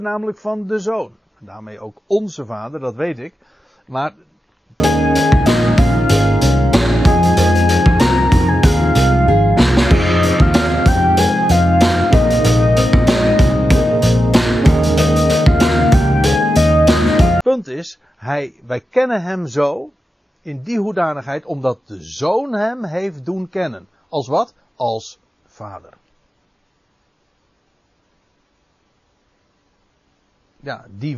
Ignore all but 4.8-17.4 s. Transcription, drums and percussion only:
4.83 closed hi-hat
5.15 closed hi-hat
5.32 kick
5.46 snare, closed hi-hat
5.78 kick, closed hi-hat
6.09 closed hi-hat
6.41 closed hi-hat
6.73 snare, closed hi-hat
7.05 kick, closed hi-hat
7.23 closed hi-hat
7.37 closed hi-hat
7.55 closed hi-hat
7.69 closed hi-hat
7.86 kick
7.99 snare, closed hi-hat
8.32 kick, closed hi-hat
8.63 kick, closed hi-hat
8.95 closed hi-hat
9.59 snare
9.77 snare
9.91 kick, crash
10.23 closed hi-hat
10.40 kick
10.54 snare, closed hi-hat
10.86 kick, closed hi-hat
11.17 closed hi-hat
11.49 closed hi-hat
11.80 snare, closed hi-hat
12.12 kick, closed hi-hat
12.30 closed hi-hat
12.44 closed hi-hat
12.76 closed hi-hat
12.93 kick
13.07 snare, closed hi-hat
13.39 kick, closed hi-hat
13.70 kick, closed hi-hat
14.02 closed hi-hat
14.33 snare, closed hi-hat
14.66 kick, closed hi-hat
14.83 closed hi-hat
14.97 closed hi-hat
15.16 closed hi-hat
15.29 closed hi-hat
15.46 kick
15.60 snare, closed hi-hat
15.92 kick, closed hi-hat
16.23 closed hi-hat
16.55 closed hi-hat
16.87 snare, closed hi-hat
17.05 snare
17.19 kick, closed hi-hat

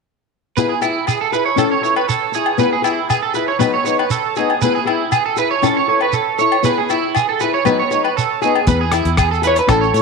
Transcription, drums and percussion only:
0.57 shekere
0.82 low agogo, shekere
1.07 low agogo, shekere
1.33 shekere
1.58 low agogo, shekere
1.84 shekere
1.96 low agogo
2.09 shekere
2.34 shekere
2.46 low agogo
2.58 shekere
2.84 low agogo, shekere
3.10 low agogo, shekere
3.34 shekere
3.61 low agogo, shekere
3.86 shekere
3.99 low agogo
4.10 shekere
4.36 shekere
4.50 low agogo
4.62 shekere
4.87 low agogo
5.12 low agogo, shekere
5.37 shekere
5.63 low agogo, shekere
6.01 low agogo
6.13 shekere
6.39 shekere
6.52 low agogo
6.64 shekere
6.90 low agogo, shekere
7.15 low agogo, shekere
7.40 shekere
7.65 low agogo, shekere
7.91 shekere
8.05 low agogo
8.18 shekere
8.42 shekere
8.55 low agogo
8.67 kick, closed hi-hat, shekere
8.92 cross-stick, closed hi-hat, low agogo, shekere
9.05 closed hi-hat
9.17 kick, cross-stick, closed hi-hat, low agogo, shekere
9.33 shekere
9.43 closed hi-hat, shekere
9.56 closed hi-hat, shekere
9.69 kick, cross-stick, closed hi-hat, low agogo, shekere
9.83 shekere
9.94 closed hi-hat, shekere

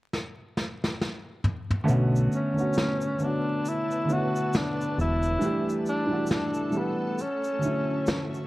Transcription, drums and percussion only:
0.13 snare
0.57 snare
0.84 snare
1.01 snare
1.44 mid tom
1.70 mid tom
1.88 closed hi-hat, shaker
2.16 shaker
2.32 shaker
2.58 shaker
2.73 closed hi-hat, shaker
2.78 snare
3.01 shaker
3.19 shaker
3.65 closed hi-hat, shaker
3.91 shaker
4.09 shaker
4.36 shaker
4.53 snare, closed hi-hat, shaker
4.81 shaker
4.99 shaker
5.23 shaker
5.42 closed hi-hat, shaker
5.69 shaker
5.86 shaker
6.27 closed hi-hat, shaker
6.31 snare
6.54 shaker
6.72 shaker
7.18 closed hi-hat, shaker
7.44 shaker
7.62 shaker
8.07 snare, closed hi-hat, shaker
8.34 shaker

